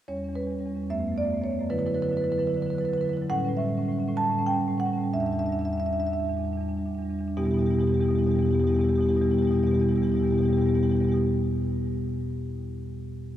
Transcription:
marimba
0.08 E2 G3 C#4 C#5
0.16 E2 G3 C#4
0.24 E2 G3 C#4
0.33 E2 G3 C#4 B4
0.41 G3 C#4
0.47 E2 G3 C#4
0.56 E2 C#4
0.60 G3
0.66 E2 G3 C#4
0.75 E2 G3 C#4
0.84 C#4
0.90 F#2 A3 B3 E5
0.97 F#2 A3 B3
1.06 A3 B3
1.12 F#2 B3
1.17 A3 D5
1.22 F#2 A3 B3
1.31 F#2 A3 B3
1.38 F#2 B3
1.42 A3 B3 C#5
1.50 F#2 A3 B3
1.59 F#2 A3 B3
1.70 D3 F#3 E4 B4
1.78 D3 F#3 E4 B4
1.86 D3 F#3 E4 B4
1.94 D3 F#3 E4 B4
2.02 D3 F#3 E4 B4
2.09 D3 F#3 E4 B4
2.17 D3 E4 B4
2.22 F#3 E4 B4
2.29 D3 F#3 E4 B4
2.38 D3 F#3 E4 B4
2.47 D3 F#3 E4 B4
2.54 D3 F#3 E4 B4
2.62 D3 F#3 E4 B4
2.70 F#3 E4 B4
2.75 D3 B4
2.80 F#3 E4
2.84 D3 B4
2.89 F#3 E4
2.93 D3 B4
2.97 D3 F#3 E4 B4
3.05 F#3 E4
3.09 D3 B4
3.13 D3 F#3 E4 B4
3.21 F#3 E4
3.30 A2 G3 C#4 F#5
3.37 A2 G3 C#4
3.45 A2 G3 C#4
3.53 G3 C#4
3.57 A2 C#4 E5
3.65 A2 G3 C#4
3.75 G3 C#4
3.79 A2 G3
3.85 A2 C#4
3.91 G3 C#4
3.99 A2 G3 C#4
4.08 A2 G3 C#4
4.16 A2 G3 C#4 A5
4.24 G3 C#4
4.29 A2 C#4
4.34 G3
4.39 A2 G3 C#4
4.46 A2 C#4 G5
4.51 G3 C#4
4.58 A2 G3 C#4
4.68 A2 G3 C#4
4.78 A2 G3 C#4 F#5
4.85 G3 C#4
4.93 G3 C#4
4.98 A2 C#4
5.03 G3
5.13 E2 G3 D4 E5
5.20 E2 G3 D4 E5
5.26 D4 E5
5.31 E2 G3 E5
5.36 D4 E5
5.40 G3
5.44 E2 D4 E5
5.49 G3 D4 E5
5.54 E2
5.59 G3 D4 E5
5.65 E2 G3 E5
5.70 D4 E5
5.77 E2 G3 D4 E5
5.86 E2 G3 D4 E5
5.93 E2 G3 D4 E5
6.00 D4 E5
6.07 E2 G3 E5
6.12 G3 D4 E5
6.20 E2 D4
6.25 G3
6.29 E2 D4
6.34 G3 D4
6.39 E2
6.43 G3 D4
6.48 E2 G3
6.53 D4
6.58 E2 G3 D4
6.68 E2 G3 D4
6.77 E2 G3 D4
6.86 E2 G3 D4
6.95 G3 D4
6.99 E2 D4
7.05 G3
7.10 E2 D4
7.14 G3
7.19 E2 D4
7.24 G3
7.28 D4
7.37 E2 B2 G3 B3 E4 G4
7.43 B2 G3 B3 E4 G4
7.48 E2 G4
7.53 B2 G3 B3 E4
7.58 E2 G3 B3 E4 G4
7.66 E2 B2 G3 G4
7.70 B2 B3 E4 G4
7.76 E2 G3 B3 E4
7.81 B2 G3 G4
7.87 E2 B2 B3 E4 G4
7.92 G3 E4 G4
7.97 E2 B2 B3 G4
8.01 G3 E4
8.06 E2 B2 B3 G4
8.10 G3 B3 E4
8.15 E2 B2 G3 E4 G4
8.22 B3 G4
8.26 E2 B2 G3 E4
8.31 B3 G4
8.35 B2 G3 B3 E4 G4
8.39 E2 G3 E4
8.45 E2 B2 B3 G4
8.51 G3 B3 E4 G4
8.55 B2
8.59 E2 G3 E4 G4
8.64 B2 G3 B3 E4 G4
8.69 E2 B2
8.73 G3 B3 E4 G4
8.79 E2 B2 B3 G4
8.84 G3 E4
8.88 E2 B2 G3 B3 G4
8.93 E4 G4
8.98 E2 B2 G3 B3 E4
9.02 G4
9.06 B2 G3 B3 E4 G4
9.11 E2 B3
9.15 B2 G3 E4 G4
9.21 E2 B2 B3 E4 G4
9.26 G3
9.30 E2 B2 B3 E4 G4
9.34 G3 G4
9.39 E2 B2 G3 B3 E4
9.45 B3 E4 G4
9.51 E2 B2 G3 G4
9.55 B2 G3 B3 E4
9.59 B3 E4 G4
9.63 E2 G3 G4
9.68 B2 B3 E4
9.73 E2 G3 G4
9.78 B2 B3 E4 G4
9.82 E2 G3
9.87 B2 G3 B3 E4 G4
9.92 E2 B2
9.96 G3 B3 E4 G4
10.02 E2 B2 E4 G4
10.07 G3 B3 G4
10.12 E2 B2 G3 E4
10.16 B3 E4 G4
10.22 E2 B2 G3 B3 G4
10.28 B2 E4 G4
10.32 E2 G3 B3 E4
10.38 B2 G3 B3 G4
10.43 E2 E4 G4
10.48 B2 G3 B3 E4
10.53 E2 G4
10.57 B2 G3 B3 E4 G4
10.64 E2 B2 G3 B3 E4
10.69 G4
10.74 E2 B2 G3 B3 E4 G4
10.83 E2 B2 G3 B3 E4 G4
10.89 E2 G3 B3 E4 G4
10.95 B2 G4
11.00 E2 G3 B3 E4
11.04 B2 E4 G4
11.09 E2 G3 B3 G4
11.14 B2 E4

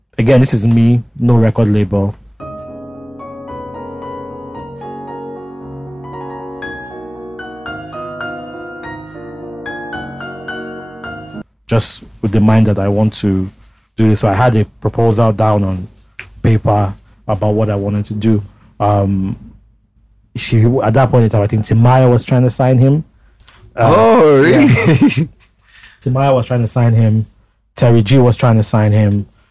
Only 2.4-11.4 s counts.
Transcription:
grand piano
2.40 F1 D#5 D#6
2.67 B3 C#4 G#4
2.94 B3 C#4 G#4
3.19 B3 C#4 G#4 C#5 C#6
3.48 F1 B4 B5
3.74 B3 C#4 G#4 A#4 A#5
4.02 B3 C#4 G#4 B4 B5
4.30 B3 C#4 G#4
4.55 F#1 A#4 A#5
4.81 A#3 C#4 F#4 G#4 G#5
5.07 A#3 C#4 F#4 A#4 A#5
5.35 A#3 C#4 F#4
5.61 C#2
5.86 A#3 C#4 F#4
6.04 B5
6.12 A#3 C#4 F#4 A#5
6.21 G#5
6.30 A#5
6.38 A#3 C#4 F#4
6.62 B1 G#5 G#6
6.90 A#3 D#4 F#4
7.15 A#3 D#4 F#4
7.39 A#3 D#4 F#4 F#5 F#6
7.66 G#1 F5 F6
7.93 B3 D#4 F4 D#5 D#6
8.21 B3 D#4 F4 F5 F6
8.53 B3 D#4 F4
8.83 G#1 A#5 A#6
9.14 A#3 D4 F4
9.41 A#3 D4 F4
9.66 A#3 D4 F4 G#5 G#6
9.93 F#1 F#5 F#6
10.20 A#3 D#4 F#4 F5 F6
10.48 A#3 D#4 F#4 F#5 F#6
10.78 A#3 D#4 F#4
11.04 G#1 F5 F6
11.34 G#3 B3 D#4

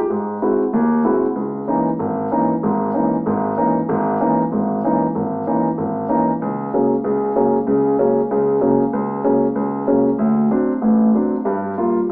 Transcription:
grand piano
0.10 G#2
0.42 G#3 C4 E4 F#4
0.73 D#2
1.04 G#3 C4 E4 F#4
1.35 C#2
1.67 E3 A#3 C#4 D#4
1.99 G#1
2.31 E3 A#3 C#4 D#4
2.63 G#1 G#2
2.94 E3 A#3 C#4 D#4
3.26 G#1 G#2
3.57 E3 A#3 C#4 D#4
3.89 G#1 G#2
4.20 E3 A#3 C#4 D#4
4.52 G#1 G#2
4.84 E3 A#3 C#4 D#4
5.15 G#1
5.47 E3 A#3 C#4 D#4
5.78 G#1
6.08 E3 A#3 C#4 D#4
6.42 C#2
6.74 C#3 F#3 A#3 C#4
7.04 C#2 C#3
7.36 C#3 F#3 A#3 C#4
7.67 C#2 C#3
7.98 C#3 F#3 A#3 C#4
8.31 C#2 C#3
8.61 C#3 F#3 A#3 C#4
8.93 C#2
9.24 C#3 F#3 A#3 C#4
9.55 C#2
9.87 C#3 F#3 A#3 C#4
10.19 D2
10.50 F#3 C4 D4
10.82 A1 A2
11.14 F#3 C4 D4
11.45 G2 G3
11.77 G3 A#3 F4

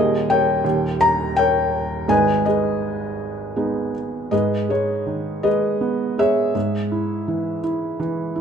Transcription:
felt piano
Already playing: D#1 D#2 G#4 A#4 D#5
0.30 A#4 C#5 G5
0.64 D#1 D#2
1.01 A#5
1.37 A#4 C#5 G5
2.08 G#1 G#2 B4 D#5 G#5
2.45 G#4 B4 D#5
3.56 G#3 B3 D#4
4.31 G#2 G#4 B4 D#5
4.69 G#3 G#4 C#5
5.06 D#3
5.43 G#3 G#4 B4 D#5
5.81 B3
6.18 G#3 G#4 C#5 E5
6.55 G#2
6.92 E4
7.28 E3
7.63 E4
8.00 E3
8.36 E4

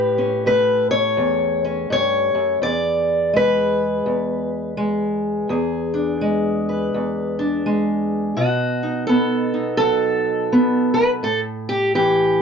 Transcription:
steel-string acoustic guitar
Already playing: A2 G4 B4
0.18 C#4
0.46 A3 B4
0.91 C#5
1.17 E2
1.65 C#4
1.90 G2 C#5
2.35 F#2
2.62 E2 D5
3.33 G#3 B4
4.06 E2
4.77 G#3
5.49 E2 G#4
5.94 D4
6.21 G#3
6.69 B4
6.94 E2
7.39 D4
7.66 G#3
8.37 B2 F#4
8.83 D#4
9.07 B3 A4
9.54 D#4
9.77 F#3 A4
10.52 B3
10.94 B4
11.23 A2 A4
11.69 G4
11.95 E3 G4

